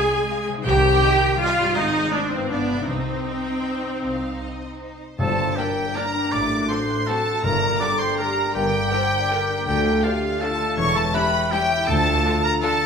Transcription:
Already playing: harp C3 C4 F4 C5, cello section G#3, viola section G#4, violin section G#5
0.30 violin section F5
0.48 harp C3
0.53 harp C4
0.57 harp D#4
0.62 timpani C3, harp C5
0.66 double bass section C2, cello section D#3, viola section G4, violin section G5
1.04 violin section D#5
1.40 cello section G3, viola section F4, violin section D#5 F5
1.59 harp G#2
1.63 harp C4
1.68 harp D#4
1.73 double bass section G#1, viola section D#4, harp C5
1.77 cello section G#3, violin section D#5
2.12 cello section C4, viola section D4, violin section C5 D5
2.31 harp G2, viola section C4, violin section C5
2.38 harp B3
2.42 harp F4
2.47 harp G4, violin section D5
2.51 double bass section G1, cello section B3, viola section D4, violin section F5
2.70 harp C3
2.74 harp C4
2.79 harp D#4
2.83 viola section C4, harp G4
2.87 double bass section C2, timpani C3, cello section D#4, violin section C5
3.26 violin section G5
4.04 double bass section C2, violin section F5
4.42 violin section D#5
4.82 violin section C5
5.19 double bass section G1, timpani G2, harp G2, cello section G2, oboe A4, french horn section C5, flute section A5, violin section A5
5.29 harp A#3
5.38 harp D4
5.48 harp G4
5.56 viola section A#3 D4, oboe G4, violin section G4 D5 G5, french horn section A#4, harp A#4, flute section G5
5.67 harp D5
5.77 harp G5
5.87 harp D5
5.94 viola section A#3 D4, french horn section D4, violin section G4 D5 A#5, oboe A#4, harp A#4, flute section A#5
6.06 harp G4
6.15 harp D4
6.24 harp A#3
6.31 double bass section A1, cello section A2, harp A2, oboe D5, violin section D6, flute section D6
6.42 harp A3
6.50 harp C4
6.60 harp F#4
6.68 viola section F#3 C4, violin section F#4 A4 C6, harp A4, oboe C5, flute section C6
6.79 harp C5
6.89 harp F#5
6.99 harp C5
7.07 viola section F#3 C4, violin section F#4 A4 A5, french horn section F#4, oboe A4, harp A4, flute section A5
7.17 harp F#4
7.26 harp C4
7.35 harp A3
7.43 double bass section G1, timpani G2, harp G2, cello section G2, french horn section A#4, oboe A#4, flute section A#5, violin section A#5
7.53 harp A#3
7.62 harp D4
7.71 harp G4
7.79 viola section D3 D4, violin section G4 A#4 D6, french horn section A4, harp A#4, oboe D5, flute section D6
7.90 harp D5
7.99 oboe C5, harp G5, violin section C6, flute section C6
8.09 harp D5
8.18 viola section D3 D4, violin section G4 A#4 A#5, french horn section G4, oboe A#4, harp A#4, flute section A#5
8.28 harp G4
8.37 harp D4
8.46 harp A#3
8.54 double bass section G1, harp G2, cello section G2, oboe G4, french horn section A#4, flute section G5, violin section G5
8.64 harp D3
8.73 harp D4
8.82 harp G4
8.91 viola section D3 D4, violin section G4 A#4, harp A#4, french horn section C5
9.01 harp D5
9.11 harp G5
9.21 harp D5
9.30 viola section D3 D4, violin section G4 A#4, harp A#4, french horn section A#4
9.40 harp G4
9.49 harp D4
9.58 harp A#3
9.66 double bass section D2, cello section D2, harp D3, oboe G4, french horn section A4, violin section G5, flute section G5
9.76 harp A3
9.84 harp F4
9.93 harp A4
10.03 viola section D3 D4, harp F4, oboe F4, french horn section G4, violin section A4 F5, flute section F5
10.13 harp F5
10.22 harp A5
10.32 harp F5
10.41 viola section D3 D4, french horn section F4, harp A4, oboe A4, violin section A4 A5, flute section A5
10.51 harp F4
10.59 harp A3
10.69 harp D4
10.77 double bass section E1, cello section E2, harp E3, french horn section E4, oboe C#5, flute section C#6, violin section C#6
10.86 harp E4
10.95 harp G4, oboe A4, flute section A5, violin section A5
11.04 harp C#5
11.13 viola section G3 C#4, violin section E4 G4 B5, french horn section G4, oboe B4, harp E5, flute section B5
11.23 harp G5
11.33 harp C#6
11.43 harp G5
11.52 viola section G3 C#4, french horn section E4, violin section E4 G4 G5, oboe G4, harp E5, flute section G5
11.61 harp C#5
11.71 harp G4
11.79 harp E4
11.87 double bass section D2, cello section D2, harp D3, french horn section F4, oboe A4, flute section A5, violin section A5
11.96 harp D4
12.05 harp F4
12.24 viola section D3 D4, violin section F4 A4, harp D5
12.34 harp F5
12.43 oboe A#4, harp A5, flute section A#5, violin section A#5
12.53 harp F5
12.62 viola section D3 D4, violin section F4 A4 A5, oboe A4, harp D5, flute section A5
12.72 harp A4
12.81 harp F4

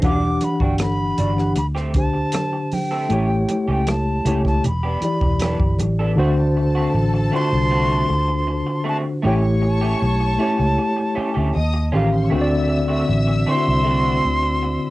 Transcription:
0.01 fingered electric bass E1, tine electric piano E3 D4 F#4 F#5, clean electric guitar G3 D4, kick, closed hi-hat
0.05 clean electric guitar F#4, flute D6
0.10 tine electric piano G4
0.22 muted clean electric guitar stroke
0.41 flute B5, muted clean electric guitar stroke, closed hi-hat, muted conga
0.60 fingered electric bass G1, clean electric guitar G3 D4 F#4, flute G5, kick
0.78 flute B5, muted clean electric guitar stroke, cross-stick, closed hi-hat, high conga
1.18 fingered electric bass G1, clean electric guitar G3 D4 F#4, closed hi-hat, muted conga, low conga
1.36 tine electric piano E3 D4 G4 F#5, muted clean electric guitar stroke, cross-stick
1.56 fingered electric bass D2, flute B5, muted clean electric guitar stroke, closed hi-hat
1.75 clean electric guitar A3 C4 G4, cross-stick
1.94 tine electric piano D3 D4 G4, flute A5, muted clean electric guitar stroke, kick, closed hi-hat, muted conga
1.98 tine electric piano C5
2.14 muted clean electric guitar stroke
2.32 muted clean electric guitar stroke, cross-stick, closed hi-hat, high conga
2.53 muted clean electric guitar stroke
2.72 flute G5, open hi-hat, high conga
2.91 clean electric guitar A3 C4 A4
3.09 fingered electric bass A1, tine electric piano A3 E4 G4 C#5, clean electric guitar A3 C#4 G4, closed hi-hat
3.29 muted clean electric guitar stroke
3.49 muted clean electric guitar stroke, closed hi-hat, muted conga
3.68 fingered electric bass C#2, clean electric guitar A3 C#4 G4, flute G5
3.87 flute A5, muted clean electric guitar stroke, cross-stick, closed hi-hat, high conga
4.24 fingered electric bass C#2, tine electric piano A3 E4 G4 C#5, clean electric guitar A3 C#4 G4, closed hi-hat, muted conga, low conga
4.44 flute A5, muted clean electric guitar stroke, kick, cross-stick
4.64 fingered electric bass E1, flute B5, muted clean electric guitar stroke, closed hi-hat, low conga
4.83 clean electric guitar B3 D4 G4
5.01 tine electric piano E3 E4 G4 D5, muted clean electric guitar stroke, closed hi-hat, muted conga
5.21 fingered electric bass E1, muted clean electric guitar stroke, kick
5.40 clean electric guitar B3 D4 G4, cross-stick, closed hi-hat, high conga
5.58 fingered electric bass G1, kick, high conga
5.79 fingered electric bass A1, muted clean electric guitar stroke, closed hi-hat, high conga
5.99 clean electric guitar B3 D4 A4
6.16 fingered electric bass D2, tine electric piano D3 D4 F#4 C5, clean electric guitar A3 C4 F#4, string section A4 A5
6.37 muted clean electric guitar stroke
6.57 muted clean electric guitar stroke
6.75 clean electric guitar A3 C4 F#4
6.94 fingered electric bass A1, muted clean electric guitar stroke
7.14 muted clean electric guitar stroke
7.32 tine electric piano D3 D4 F4 C5, clean electric guitar A3 C4 F#4, flute C6
7.41 tine electric piano F#4
7.53 fingered electric bass C2, muted clean electric guitar stroke
7.71 clean electric guitar A3 C4 F#4
8.09 fingered electric bass D2, muted clean electric guitar stroke
8.28 muted clean electric guitar stroke
8.47 muted clean electric guitar stroke
8.67 muted clean electric guitar stroke
8.84 clean electric guitar A3 C4 F#4
8.88 flute A5
9.03 muted clean electric guitar stroke
9.22 fingered electric bass A1, clean electric guitar A3 C#4 G4, tine electric piano A3 E4 G4, string section C#5 C#6, flute G5
9.27 tine electric piano C#5
9.42 muted clean electric guitar stroke
9.62 muted clean electric guitar stroke
9.66 flute A5
9.81 clean electric guitar A3 C#4 G4
10.01 fingered electric bass B1, muted clean electric guitar stroke
10.20 muted clean electric guitar stroke
10.38 tine electric piano A3 E4 G4, clean electric guitar A3 C#4 G4
10.42 tine electric piano C#5
10.58 fingered electric bass C#2, muted clean electric guitar stroke
10.78 muted clean electric guitar stroke
10.97 muted clean electric guitar stroke
11.15 clean electric guitar A3 C#4 G4, muted fingered electric bass stroke
11.34 fingered electric bass D2, clean electric guitar A3 C#4 G4
11.54 fingered electric bass D#2, string section D#5 D#6, muted clean electric guitar stroke
11.74 muted clean electric guitar stroke
11.92 fingered electric bass A1, tine electric piano D#3 C#4 G4, clean electric guitar C#4 F4 G4, string section A4 A5
11.97 tine electric piano F5
12.04 string section A#4 A#5
12.11 string section C5 C6, muted clean electric guitar stroke
12.23 string section C#5 C#6
12.30 fingered electric bass D2, tine electric piano D3 C4 F#4, clean electric guitar A3 C4 F#4, string section E5 E6
12.35 tine electric piano C5
12.41 tine electric piano D5
12.49 muted clean electric guitar stroke
12.68 muted clean electric guitar stroke
12.88 clean electric guitar A3 C4 F#4
13.08 fingered electric bass A1, muted clean electric guitar stroke
13.27 muted clean electric guitar stroke
13.46 tine electric piano D3 C4 E4, clean electric guitar A3 C4 F#4, flute C6
13.51 tine electric piano C5
13.57 tine electric piano F#4
13.66 fingered electric bass C2, muted clean electric guitar stroke
13.85 clean electric guitar A3 C4 F#4
14.24 fingered electric bass D2, muted clean electric guitar stroke
14.43 muted clean electric guitar stroke
14.63 muted clean electric guitar stroke

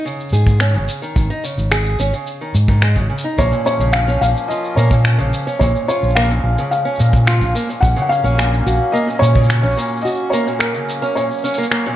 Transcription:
0.05 steel-string acoustic guitar C#3, shaker
0.20 shaker
0.29 fingered electric bass G#2, steel-string acoustic guitar G#4, shaker
0.33 shaker
0.47 kick, shaker
0.60 steel-string acoustic guitar C#4, finger snap, shaker
0.74 fingered electric bass G#1, steel-string acoustic guitar C#3, shaker
0.89 shaker
1.02 steel-string acoustic guitar D#3, shaker
1.16 fingered electric bass G#1, kick, shaker
1.30 steel-string acoustic guitar D#4, shaker
1.44 steel-string acoustic guitar C#3, shaker
1.58 fingered electric bass G#1, shaker
1.71 steel-string acoustic guitar G#4, finger snap, shaker
1.86 shaker
1.99 fingered electric bass G#1, steel-string acoustic guitar C#4, shaker
2.13 steel-string acoustic guitar C#3, shaker
2.27 shaker
2.41 steel-string acoustic guitar D#3, shaker
2.54 fingered electric bass G#2, shaker
2.68 steel-string acoustic guitar D#3, kick, shaker
2.82 steel-string acoustic guitar G#3, finger snap, shaker
2.96 fingered electric bass G#1, steel-string acoustic guitar C#3, kick, shaker
3.10 steel-string acoustic guitar C#3
3.18 shaker
3.24 steel-string acoustic guitar D#4
3.38 fingered electric bass A#1, accordion F3 A#3 C#4, steel-string acoustic guitar A#3, felt piano C#5, kick, shaker
3.52 steel-string acoustic guitar A#2, shaker
3.66 felt piano C#5, shaker
3.79 fingered electric bass A#1, steel-string acoustic guitar C#3, shaker
3.93 felt piano F5, finger snap, shaker
4.08 steel-string acoustic guitar C#4, shaker
4.21 fingered electric bass A#1, steel-string acoustic guitar A#2, felt piano F5, shaker
4.37 shaker
4.48 steel-string acoustic guitar F4, felt piano D#5, shaker
4.64 shaker
4.76 fingered electric bass A#2, steel-string acoustic guitar A#3, felt piano C#5, shaker
4.91 steel-string acoustic guitar A#2, kick, shaker
5.05 finger snap, shaker
5.19 fingered electric bass A#1, steel-string acoustic guitar C#3, shaker
5.34 shaker
5.47 steel-string acoustic guitar C#4, shaker
5.59 fingered electric bass A#1, steel-string acoustic guitar A#2, accordion G#3, felt piano C#5, kick, shaker
5.76 shaker
5.88 steel-string acoustic guitar F4, felt piano C#5, shaker
6.03 fingered electric bass A#1, shaker
6.10 shaker
6.15 steel-string acoustic guitar A#3, felt piano F5, finger snap, shaker
6.25 shaker
6.30 steel-string acoustic guitar A#2, shaker
6.44 fingered electric bass A#1
6.58 steel-string acoustic guitar C#3, shaker
6.71 felt piano F5, shaker
6.85 steel-string acoustic guitar C#4, shaker
6.95 shaker
6.99 steel-string acoustic guitar A#2, fingered electric bass A#2, shaker
7.13 kick, shaker
7.27 steel-string acoustic guitar F4, finger snap, shaker
7.41 fingered electric bass A#1, kick, shaker
7.55 steel-string acoustic guitar A#3, shaker
7.69 steel-string acoustic guitar A#2, shaker
7.80 fingered electric bass A#1, accordion F#3 A#3, felt piano F#5, kick, shaker
7.96 steel-string acoustic guitar C#3, shaker
8.02 felt piano F#5
8.09 felt piano F5, shaker
8.24 fingered electric bass A#1, steel-string acoustic guitar C#4, shaker
8.38 steel-string acoustic guitar A#2, finger snap, shaker
8.54 shaker
8.66 fingered electric bass A#1, steel-string acoustic guitar F#4, shaker
8.92 steel-string acoustic guitar A#3, felt piano D#5, shaker
9.08 steel-string acoustic guitar A#2, shaker
9.19 fingered electric bass A#2, felt piano C#5, shaker
9.35 steel-string acoustic guitar C#3, kick
9.44 shaker
9.50 finger snap, shaker
9.63 fingered electric bass A#1, steel-string acoustic guitar C#4, shaker
9.69 shaker
9.71 shaker
9.75 steel-string acoustic guitar A#2, shaker
9.78 shaker
9.82 shaker
9.88 shaker
9.92 shaker
9.97 shaker
10.01 steel-string acoustic guitar F#4, felt piano D#5, shaker
10.06 shaker
10.10 shaker
10.15 shaker
10.30 steel-string acoustic guitar A#3, felt piano C#5, shaker
10.47 steel-string acoustic guitar A#2, shaker
10.59 felt piano A#4, finger snap, shaker
10.75 steel-string acoustic guitar C#3, shaker
10.89 shaker
11.02 steel-string acoustic guitar C#4, shaker
11.15 steel-string acoustic guitar A#2, felt piano C#5, shaker
11.31 shaker
11.34 shaker
11.38 shaker
11.42 steel-string acoustic guitar C#4, shaker
11.45 shaker
11.48 shaker
11.51 shaker
11.54 shaker
11.58 steel-string acoustic guitar A#3, shaker
11.63 shaker
11.71 steel-string acoustic guitar A#3, finger snap, shaker
11.86 steel-string acoustic guitar A#2, shaker

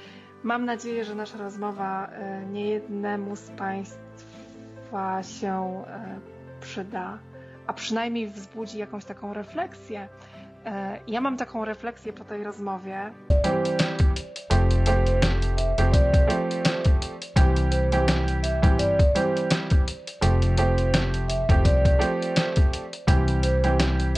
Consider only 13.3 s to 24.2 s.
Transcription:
13.44 upright piano E3 G3 C4 G4, vibraphone C5, closed hi-hat
13.65 closed hi-hat
13.79 snare, closed hi-hat
13.99 kick, closed hi-hat
14.16 closed hi-hat
14.36 closed hi-hat
14.50 upright bass F1, upright piano F3 A3 C4 G4, closed hi-hat
14.71 closed hi-hat
14.86 upright piano F3 A3 C4 G4, vibraphone C5, closed hi-hat
15.07 closed hi-hat
15.22 snare, closed hi-hat
15.42 closed hi-hat
15.57 vibraphone E5, closed hi-hat
15.78 upright bass F1, upright piano F3 A3 C4 G4, closed hi-hat
15.92 upright bass C2, vibraphone D5, kick, closed hi-hat
16.14 kick, closed hi-hat
16.27 upright piano F3 A3 C4 G4, vibraphone C5, closed hi-hat
16.51 closed hi-hat
16.65 snare, closed hi-hat
16.85 kick, closed hi-hat
17.02 closed hi-hat
17.22 closed hi-hat
17.36 upright bass C2, upright piano E3 G3 C4 G4, kick, closed hi-hat
17.56 closed hi-hat
17.71 vibraphone C5, closed hi-hat
17.92 upright piano E3 G3 C4 G4, closed hi-hat
18.08 snare, closed hi-hat
18.28 closed hi-hat
18.43 vibraphone E5, closed hi-hat
18.62 upright bass A1, upright piano E3 G3 C4 G4, kick, closed hi-hat
18.79 upright bass G1, vibraphone D5, closed hi-hat
18.99 kick, closed hi-hat
19.14 upright piano E3 G3 C4 G4, vibraphone C5, closed hi-hat
19.37 closed hi-hat
19.50 snare, closed hi-hat
19.70 kick, closed hi-hat
19.88 closed hi-hat
20.07 closed hi-hat
20.21 upright bass F1, upright piano F3 A3 C4 G4, closed hi-hat
20.42 closed hi-hat
20.57 upright piano F3 A3 C4 G4, vibraphone C5, closed hi-hat
20.78 closed hi-hat
20.94 snare, closed hi-hat
21.14 closed hi-hat
21.28 vibraphone E5, closed hi-hat
21.49 upright bass F1, upright piano F3 A3 C4 G4, kick, closed hi-hat
21.64 upright bass C2, vibraphone D5, kick, closed hi-hat
21.85 kick, closed hi-hat
21.99 upright piano F3 A3 C4 G4, vibraphone C5, closed hi-hat
22.22 closed hi-hat
22.36 snare, closed hi-hat
22.56 kick, closed hi-hat
22.74 closed hi-hat
22.93 closed hi-hat
23.07 upright bass C2, upright piano E3 G3 C4 G4, kick, closed hi-hat
23.28 closed hi-hat
23.43 vibraphone C5, closed hi-hat
23.64 upright piano E3 G3 C4 G4, closed hi-hat
23.79 snare, closed hi-hat
24.00 closed hi-hat

